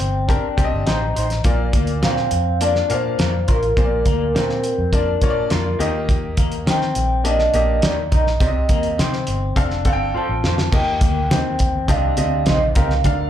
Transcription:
Already playing: clean electric guitar C4, vibraphone G5
0.00 fingered electric bass G1
0.28 grand piano C4 G4 A#4, clean electric guitar D4, kick, closed hi-hat
0.57 fingered electric bass C2, grand piano C4 G4 D5, kick, closed hi-hat
0.64 grand piano D#5
0.72 fingered electric bass G1
0.86 fingered electric bass A1, clean electric guitar D#4 G4 C5, snare, closed hi-hat
1.15 fingered electric bass A1, clean electric guitar D#4 G4 C5, closed hi-hat
1.30 snare, closed hi-hat
1.44 fingered electric bass A#1, grand piano A#2 A#3 F4 D5, kick, closed hi-hat
1.73 fingered electric bass D2, clean electric guitar A#3, kick, closed hi-hat
1.87 closed hi-hat
2.02 fingered electric bass A#2, clean electric guitar C4 D4 F4 A#4, vibraphone F5, snare, closed hi-hat
2.17 snare
2.31 fingered electric bass F2, closed hi-hat
2.61 grand piano A#3 F4 D5, clean electric guitar D4, vibraphone D5, closed hi-hat
2.75 snare
2.89 fingered electric bass A#2, grand piano A#3 F4 F5, vibraphone C5, closed hi-hat
3.18 fingered electric bass F2, clean electric guitar D4 F4 A#4, snare, closed hi-hat
3.47 fingered electric bass A1, clean electric guitar D4 F4 A#4, vibraphone A#4, kick, closed hi-hat
3.63 closed hi-hat
3.77 fingered electric bass A#1, grand piano A#2 A#3 F4 C5, kick, closed hi-hat
3.84 grand piano D5
4.05 fingered electric bass D2, clean electric guitar A#3, kick, closed hi-hat
4.35 fingered electric bass A#2, clean electric guitar C4 D4 F4 A#4, snare, closed hi-hat
4.50 snare
4.64 closed hi-hat
4.78 fingered electric bass F2
4.93 grand piano A#3 F4 D5, clean electric guitar D4, kick, closed hi-hat
5.21 fingered electric bass A#2, grand piano A#3 F4 C#5, kick, closed hi-hat
5.30 grand piano D5
5.50 fingered electric bass F2, clean electric guitar D4 F4 A#4, snare, closed hi-hat
5.79 fingered electric bass D#2, grand piano D#3 A#3 G4 D#5, clean electric guitar D#4 G4 A#4, closed hi-hat
6.09 kick, closed hi-hat
6.37 fingered electric bass D#2, clean electric guitar A#3, kick, closed hi-hat
6.52 closed hi-hat
6.66 fingered electric bass D#3, clean electric guitar C4 D#4 G4 A#4, snare, closed hi-hat
6.71 vibraphone G5
6.81 snare
6.95 fingered electric bass A#1, closed hi-hat
7.24 grand piano A#3 G4 D#5, clean electric guitar D4, closed hi-hat
7.29 vibraphone D#5
7.39 snare
7.54 fingered electric bass A#1, grand piano A#3 G4 D#5, closed hi-hat
7.82 fingered electric bass D#2, clean electric guitar D#4 G4 A#4, vibraphone D5, snare, closed hi-hat
8.11 fingered electric bass A#1, clean electric guitar D#4 G4 A#4, vibraphone D#5, kick, closed hi-hat
8.27 snare
8.40 fingered electric bass C2, grand piano C3 C4 G4 D5, kick, closed hi-hat
8.48 grand piano D#5
8.69 fingered electric bass D#2, clean electric guitar A#3, kick, closed hi-hat
8.83 closed hi-hat
8.98 fingered electric bass C3, clean electric guitar C4 D#4 G4 C5, snare, closed hi-hat
9.13 snare
9.27 fingered electric bass G1, closed hi-hat
9.56 fingered electric bass F1, grand piano C4 A4 F5, clean electric guitar D4, kick, closed hi-hat
9.70 snare
9.85 fingered electric bass G1, grand piano C4 A4 F#5, vibraphone F5, kick, closed hi-hat
9.93 grand piano G5
10.14 clean electric guitar F4 A4 C5, vibraphone A5, muted fingered electric bass stroke
10.29 fingered electric bass A1
10.43 fingered electric bass F2, clean electric guitar F4 A4 C5, snare
10.58 snare
10.72 fingered electric bass D#2, grand piano D#3 A#3 G4 D#5, vibraphone G5, kick, crash, muted conga
11.01 fingered electric bass D2, clean electric guitar A#3, kick, closed hi-hat, muted conga
11.30 fingered electric bass D#2, clean electric guitar A#3 C4 D#4 G4, snare, closed hi-hat, high conga
11.59 kick, closed hi-hat
11.76 fingered electric bass D#2
11.88 fingered electric bass C2, grand piano C3 C4 G4 D#5, clean electric guitar D4, vibraphone F5, kick, closed hi-hat, muted conga
12.17 fingered electric bass D2, grand piano C4 G4 D#5, closed hi-hat, muted conga
12.46 fingered electric bass A#1, clean electric guitar D#4 G4 C5, vibraphone D#5, snare, closed hi-hat, high conga
12.75 fingered electric bass C2, grand piano C4 G4 A#4, clean electric guitar D#4, vibraphone F5, kick, closed hi-hat, high conga
12.90 snare, high conga
13.04 fingered electric bass D2, grand piano D3 D4 A#4 F5, kick, closed hi-hat, muted conga

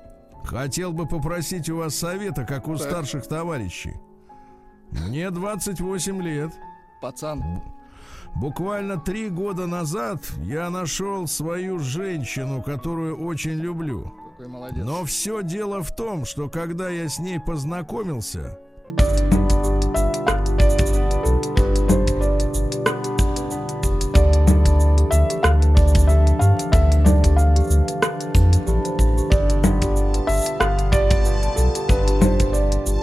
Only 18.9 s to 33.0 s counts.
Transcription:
Already playing: hammered dulcimer D3 D4 E4 A4
18.98 sub bass G1, hammered dulcimer G2, ambient pad B2 D3 G3 F4, felt piano D5, kick, shaker
19.04 shaker
19.09 shaker
19.13 shaker
19.17 closed hi-hat, shaker
19.31 hammered dulcimer B3 D4 B4, celesta G4, low conga, shaker
19.50 kick, closed hi-hat, shaker
19.63 celesta G4, shaker
19.82 closed hi-hat, shaker
19.94 sub bass G1, celesta B4, felt piano E5, shaker
20.14 closed hi-hat, shaker
20.27 sub bass G1, hammered dulcimer B3 D4 B4, felt piano F5, cross-stick, shaker
20.46 celesta G4, closed hi-hat, shaker
20.58 felt piano D5, kick, shaker
20.70 shaker
20.78 celesta G4, kick, closed hi-hat, shaker
20.86 shaker
20.92 hammered dulcimer B3 D4 B4, shaker
21.10 celesta B4, closed hi-hat, shaker
21.23 sub bass B1, felt piano A4, shaker
21.43 closed hi-hat, shaker
21.56 sub bass G1, hammered dulcimer G2, celesta G4, felt piano B4, kick, shaker
21.76 closed hi-hat, shaker
21.88 hammered dulcimer D4, celesta G4, felt piano C5, low conga, shaker
22.08 kick, closed hi-hat, shaker
22.21 celesta B4, felt piano D5, shaker
22.40 closed hi-hat, shaker
22.54 sub bass G1, shaker
22.72 celesta G4, closed hi-hat, shaker
22.86 hammered dulcimer B3 D4 B4, cross-stick, shaker
23.04 celesta G4, closed hi-hat, shaker
23.19 kick, shaker
23.36 celesta B4, closed hi-hat, shaker
23.51 hammered dulcimer B3 D4 B4, shaker
23.69 closed hi-hat, shaker
23.83 sub bass F1, celesta G4, kick, shaker
24.01 closed hi-hat, shaker
24.14 sub bass D2, hammered dulcimer D3, ambient pad E3 F3 A3, celesta G4, felt piano D5, kick, shaker
24.33 closed hi-hat, shaker
24.47 hammered dulcimer D4 E4 A4, celesta B4, low conga, shaker
24.65 kick, closed hi-hat, shaker
24.80 shaker
24.97 celesta G4, closed hi-hat, shaker
25.11 sub bass D2, felt piano E5, shaker
25.30 celesta G4, closed hi-hat, shaker
25.43 sub bass D2, hammered dulcimer D4 A4, felt piano F5, cross-stick, shaker
25.62 celesta B4, closed hi-hat, shaker
25.75 felt piano D5, kick, shaker
25.88 shaker
25.95 kick, closed hi-hat, shaker
25.99 shaker
26.07 hammered dulcimer D4 A4, celesta G4, felt piano E5, shaker
26.27 closed hi-hat, shaker
26.39 sub bass G2, celesta G4, felt piano F5, shaker
26.59 closed hi-hat, shaker
26.72 sub bass D2, hammered dulcimer D3, celesta B4, felt piano E5, kick, shaker
26.92 closed hi-hat, shaker
27.04 hammered dulcimer D4 A4, felt piano D5, low conga, shaker
27.23 celesta G4, kick, closed hi-hat, shaker
27.37 felt piano F5, shaker
27.56 celesta G4, closed hi-hat, shaker
27.60 shaker
27.64 shaker
27.67 sub bass D2, shaker
27.71 shaker
27.88 celesta B4, closed hi-hat, shaker
28.02 hammered dulcimer D4 A4, cross-stick, shaker
28.20 closed hi-hat, shaker
28.35 sub bass F2, celesta B4, kick, shaker
28.53 closed hi-hat, shaker
28.66 sub bass A1, hammered dulcimer D4 E4 A4, celesta G4, shaker
28.85 celesta C5, closed hi-hat, shaker
28.99 sub bass A1, kick, shaker
29.17 celesta G4, shaker
29.30 sub bass G1, hammered dulcimer G2, ambient pad B2 G3 F4, felt piano D5, synth texture A5, kick, shaker
29.50 celesta G4, closed hi-hat, shaker
29.64 hammered dulcimer B3 F4 G4, low conga, shaker
29.82 celesta G4, kick, closed hi-hat, shaker
29.96 shaker
30.14 celesta B4, closed hi-hat, shaker
30.27 sub bass G1, felt piano E5, shaker
30.31 shaker
30.34 shaker
30.36 shaker
30.39 shaker
30.41 shaker
30.44 closed hi-hat, shaker
30.47 shaker
30.60 sub bass G1, hammered dulcimer B3 F4 G4, celesta G4, felt piano F5, cross-stick, shaker
30.79 closed hi-hat, shaker
30.92 celesta G4, felt piano D5, kick, shaker
31.11 kick, closed hi-hat, shaker
31.25 hammered dulcimer B3 F4 G4, celesta B4, shaker
31.43 closed hi-hat, shaker
31.56 sub bass B1, felt piano A4, shaker
31.75 celesta G4, closed hi-hat, shaker
31.88 sub bass G1, hammered dulcimer G2, felt piano B4, kick, shaker
32.07 celesta G4, closed hi-hat, shaker
32.21 hammered dulcimer F4 G4, felt piano C5, low conga, shaker
32.39 celesta B4, kick, closed hi-hat, shaker
32.53 felt piano D5, shaker
32.72 closed hi-hat, shaker
32.86 sub bass G1, celesta G4, shaker

